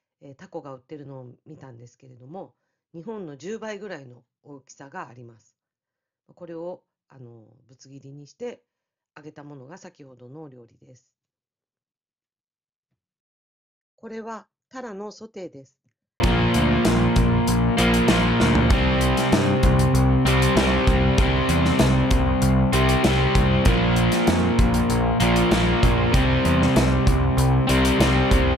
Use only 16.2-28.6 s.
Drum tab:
HH |x-x-x-x-x-xxx---|x-xxx-xxx-xxx-x-|x-x-x-x-x-xxx-x-|x-xxx-xxx-xxx-x-|
SD |----o-------o-o-|---oo-------o---|---oo-------o---|---oo-------o---|
FT |---------------o|----------------|----------------|----------------|
BD |o-----o---------|o-----o-------o-|o-----o-------o-|o-----o-------o-|

HH |x-x-x-x-x-xxx-x-|
SD |---oo-------o---|
FT |----------------|
BD |o-----o-------o-|